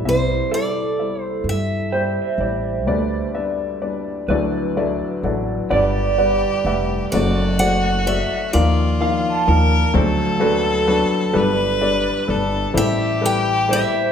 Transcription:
0.00 0.39 C2 medium
0.00 0.45 A4 medium
0.00 0.47 D5 medium
0.05 2.83 C2 medium
0.05 2.83 C3 soft
0.05 0.42 G3 medium
0.05 0.42 E4 medium
0.05 0.42 C5 medium
0.05 0.54 C5 medium
0.05 0.42 E5 medium
0.51 0.84 G3 medium
0.51 0.84 E4 soft
0.51 3.30 A4 medium
0.51 0.84 C5 soft
0.51 1.22 D5 medium
0.51 0.84 E5 medium
0.99 1.63 G3 soft
0.99 1.63 E4 soft
0.99 1.64 C5 soft
0.99 1.64 E5 medium
1.22 1.49 C5 medium
1.44 2.16 G2 medium
1.49 4.74 E5 medium
1.92 2.25 G3 medium
1.92 2.25 E4 medium
1.92 3.30 C5 medium
1.92 2.25 C5 medium
1.92 2.25 G5 medium
2.22 3.56 E5 soft
2.38 2.86 A1 medium
2.38 2.86 G3 medium
2.38 2.87 E4 medium
2.38 2.87 C5 medium
2.38 2.86 D5 medium
2.86 3.22 D2 medium
2.86 4.24 D2 medium
2.86 4.25 D3 medium
2.86 3.25 G3 medium
2.86 3.24 D4 medium
2.86 3.25 B4 medium
2.86 3.25 D5 medium
3.34 3.67 G3 medium
3.34 3.67 D4 medium
3.34 3.67 B4 medium
3.34 3.67 E5 medium
3.81 4.29 G3 medium
3.81 4.28 D4 medium
3.81 4.29 B4 medium
3.81 4.29 D5 medium
4.28 5.00 D2 medium
4.28 5.67 D2 medium
4.28 5.67 D3 medium
4.28 4.67 F#3 medium
4.28 4.67 E4 medium
4.28 4.67 A4 medium
4.28 6.14 B4 soft
4.28 4.67 D5 medium
4.77 5.09 F#3 medium
4.77 5.09 E4 medium
4.77 5.09 A4 medium
4.77 5.09 D5 medium
4.77 5.20 E5 medium
5.23 5.59 A1 medium
5.23 5.71 F#3 medium
5.23 5.71 E4 medium
5.23 5.71 A4 medium
5.23 5.69 D5 medium
5.23 5.68 F#5 medium
5.70 7.09 G1 medium
5.70 6.43 G1 medium
5.70 7.09 G2 medium
5.70 6.08 G3 medium
5.70 7.09 G4 medium
5.70 6.08 B4 medium
5.70 6.08 D5 medium
5.70 7.56 D5 medium
5.70 6.08 F#5 medium
6.18 6.51 G3 medium
6.18 6.51 B4 medium
6.18 6.51 D5 medium
6.18 6.51 F#5 medium
6.65 7.01 F1 medium
6.65 7.13 G3 medium
6.65 7.13 B4 medium
6.65 7.13 E5 medium
6.65 7.13 F#5 medium
7.12 8.20 F#1 medium
7.12 8.51 F#1 medium
7.12 8.51 F#2 medium
7.12 7.51 A3 medium
7.12 8.55 F#4 loud
7.12 7.51 F#4 medium
7.12 7.51 C5 medium
7.12 7.59 D5 medium
7.12 7.51 D5 medium
7.59 7.92 A3 medium
7.59 7.92 F#4 medium
7.59 7.93 C5 medium
7.59 7.92 D5 medium
7.59 8.03 F#5 loud
8.06 8.54 A3 medium
8.06 8.54 F#4 medium
8.06 8.54 C5 medium
8.06 8.54 D5 medium
8.06 8.53 E5 medium
8.53 9.91 D#2 medium
8.53 9.25 D#2 medium
8.53 8.91 F3 medium
8.53 8.91 D#4 medium
8.53 9.50 F4 medium
8.53 8.91 A#4 medium
8.53 10.38 D5 medium
8.53 8.91 F5 medium
9.00 9.33 F3 medium
9.00 9.33 D#4 medium
9.00 9.33 A#4 medium
9.00 9.33 F5 medium
9.00 10.38 F5 medium
9.30 10.64 A5 soft
9.47 9.83 D#2 medium
9.47 9.95 F3 medium
9.47 9.94 D#4 soft
9.47 9.95 A#4 medium
9.47 9.96 A#4 loud
9.47 9.95 F5 medium
9.93 11.31 D2 medium
9.93 11.01 D2 medium
9.93 11.31 D3 medium
9.93 10.32 F#3 medium
9.93 10.32 D4 medium
9.93 10.32 A4 medium
9.93 11.39 A4 loud
9.93 10.32 C5 medium
10.40 10.73 F#3 medium
10.40 10.73 D4 medium
10.40 10.73 A4 medium
10.40 11.79 A4 medium
10.40 10.74 B4 medium
10.87 11.35 F#3 medium
10.87 11.32 D4 medium
10.87 11.32 A4 medium
10.87 11.32 B4 medium
11.33 12.71 G1 medium
11.33 12.06 G1 medium
11.33 12.71 G2 medium
11.33 11.72 G3 medium
11.33 11.72 D4 medium
11.33 11.72 A4 medium
11.33 11.72 B4 medium
11.37 12.32 B4 loud
11.81 12.14 G3 medium
11.81 12.14 D4 medium
11.81 12.14 A4 medium
11.81 12.14 D5 medium
12.28 12.65 G1 medium
12.28 12.72 G3 medium
12.28 12.76 D4 medium
12.28 12.72 A4 medium
12.28 12.76 A4 loud
12.28 12.76 B4 medium
12.73 14.12 A1 medium
12.73 13.82 A1 medium
12.73 14.12 A2 medium
12.73 13.12 G3 medium
12.73 13.13 E4 medium
12.73 14.12 G4 loud
12.73 13.13 A4 medium
12.73 13.13 C5 medium
12.77 13.21 E5 medium
13.21 13.55 G3 medium
13.21 13.55 E4 medium
13.21 13.55 A4 medium
13.21 13.55 B4 medium
13.26 13.72 G5 medium
13.68 14.12 G3 medium
13.68 14.12 E4 medium
13.68 14.12 A4 medium
13.68 14.12 C5 medium
13.73 14.12 E5 medium

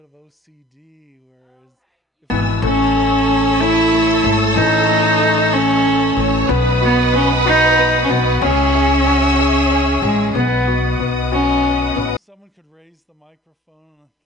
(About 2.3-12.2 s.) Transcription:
2.30 2.61 G#1 medium
2.30 2.59 B2 medium
2.30 2.65 E3 medium
2.30 2.64 E4 medium
2.30 2.59 B4 medium
2.30 2.59 G#5 medium
2.30 2.58 E6 medium
2.62 4.19 A1 loud
2.62 2.94 A3 medium
2.62 3.62 C#4 medium
2.62 6.12 A4 loud
2.62 6.45 C#5 medium
2.62 6.45 A5 medium
2.62 6.45 E6 medium
2.96 3.27 A3 medium
3.28 3.59 A3 medium
3.60 3.91 A3 medium
3.60 4.24 E4 loud
3.92 4.23 A3 medium
4.24 4.54 G#1 medium
4.24 4.88 A3 medium
4.56 6.13 A1 loud
4.56 6.45 E3 medium
4.56 5.55 D#4 loud
4.89 5.21 A3 medium
5.22 5.52 A3 medium
5.53 5.83 A3 medium
5.53 6.25 C#4 medium
5.85 6.16 A3 medium
6.16 6.47 A1 medium
6.16 6.48 A3 medium
6.16 6.48 C#5 loud
6.48 8.06 B1 loud
6.48 7.12 B3 medium
6.48 8.40 B4 medium
6.48 8.42 B4 loud
6.48 8.39 D#5 medium
6.48 8.39 F#5 medium
6.48 8.40 D#6 medium
6.81 7.12 B3 medium
6.81 7.44 F#4 medium
7.14 7.76 B3 medium
7.14 7.29 C#4 medium
7.46 8.00 D#4 loud
7.46 8.08 F#4 medium
7.78 8.40 B3 medium
8.04 8.12 C#4 medium
8.09 8.39 B1 medium
8.09 8.45 B3 medium
8.09 8.41 F#4 medium
8.41 9.99 C#2 loud
8.41 9.05 C#4 medium
8.41 10.03 C#4 medium
8.41 9.02 G#4 loud
8.41 10.33 C#5 medium
8.41 10.33 E5 medium
8.41 10.33 G#5 medium
8.41 10.33 E6 medium
8.75 9.38 G#4 medium
9.06 9.70 C#4 medium
9.06 9.38 F#4 medium
9.38 10.01 G#4 medium
9.38 10.02 G#4 medium
9.71 10.33 C#4 medium
10.02 10.33 A1 medium
10.02 10.33 G#3 medium
10.02 10.32 G#4 medium
10.02 10.34 G#4 medium
10.33 10.95 B1 medium
10.33 10.99 B3 medium
10.33 10.96 B3 medium
10.33 12.17 B4 medium
10.33 12.17 D#5 medium
10.33 12.17 F#5 medium
10.33 12.17 D#6 medium
10.68 11.30 F#4 soft
10.99 11.92 B1 medium
10.99 11.94 B3 soft
11.32 11.93 C#4 medium
11.32 12.17 F#4 soft
11.95 12.17 A1 medium
11.95 12.17 B3 soft

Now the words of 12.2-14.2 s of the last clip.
someone could raise the microphone,